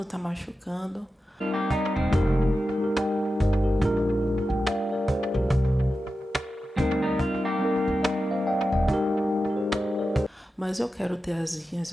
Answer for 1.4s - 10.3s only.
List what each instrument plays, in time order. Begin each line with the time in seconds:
Already playing: tine electric piano G3 C4 D#4 A#4, clean electric guitar F4
1.53 clean electric guitar A#3 G4, cajon slap
1.70 clean electric guitar G3 D#4, cajon bass
1.94 upright bass E1, clean electric guitar D#3 C4, cajon slap
2.10 upright bass F1, tine electric piano G#3 D#4 G4, cajon bass
2.15 tine electric piano A#4
2.57 cajon slap
2.78 tine electric piano G#3 D#4 G4, cajon slap
2.84 tine electric piano A#4
2.97 tine electric piano D#5 G5, cajon slap
3.40 upright bass G1, tine electric piano C5 D#5, cajon bass
3.64 tine electric piano G4 A#4, cajon slap
3.79 upright bass A#1, tine electric piano G#3 D4 F4, cajon bass
3.85 tine electric piano A#4
4.09 cajon slap
4.27 cajon slap
4.49 upright bass A#1, tine electric piano G5, cajon slap
4.67 tine electric piano D5 F5, cajon slap
4.92 tine electric piano A#4 D5
5.08 tine electric piano G#4 C5, cajon bass
5.32 upright bass B1, tine electric piano G4 A#4, cajon slap
5.50 upright bass C2, cajon bass
5.94 cajon slap
6.18 cajon slap
6.35 cajon slap
6.76 upright bass D2, clean electric guitar D#3 C4, tine electric piano G3 C4 D#4, cajon bass
6.82 tine electric piano A#4
7.02 clean electric guitar G3 D#4, cajon slap
7.19 clean electric guitar F4, cajon bass
7.45 clean electric guitar A#3 G4, cajon slap
7.59 tine electric piano G3 C4 D#4
7.65 tine electric piano A#4, cajon slap
7.88 upright bass D#2, cajon slap
8.03 tine electric piano D#5, cajon slap
8.31 tine electric piano C5 D#5 F5
8.47 tine electric piano D5 F5 G5, cajon slap
8.70 upright bass E1, tine electric piano D#5 G5, cajon slap
8.88 tine electric piano G#3 D#4 G4, cajon bass
8.93 tine electric piano A#4
9.32 cajon slap
9.56 tine electric piano G#4 C5, cajon slap
9.72 tine electric piano C5 D#5, cajon slap
9.99 tine electric piano A#4 D5
10.15 tine electric piano G#4 C5, cajon bass